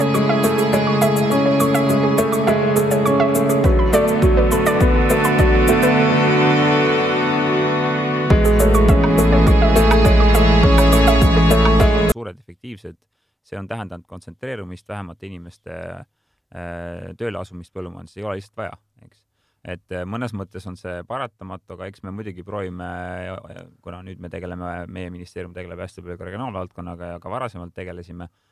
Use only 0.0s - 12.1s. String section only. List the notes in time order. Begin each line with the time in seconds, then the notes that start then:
Already playing: C#3 E4 G#4
3.64 D3
3.84 B3
4.40 F#4
5.11 A4
8.31 E3
8.95 G#4
10.31 C#5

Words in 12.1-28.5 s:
suured, efektiivsed, see on tähendanud kontsentreerumist, vähemate inimeste tööle asumist põllumajanduses ei ole lihtsalt vaja, eks. et mõnes mõttes on see paratamatu, aga eks me muidugi proovime, kuna nüüd me tegeleme, meie ministeerium tegeleb hästi palju ka regionaalvaldkonnaga ja ka varasemalt tegelesime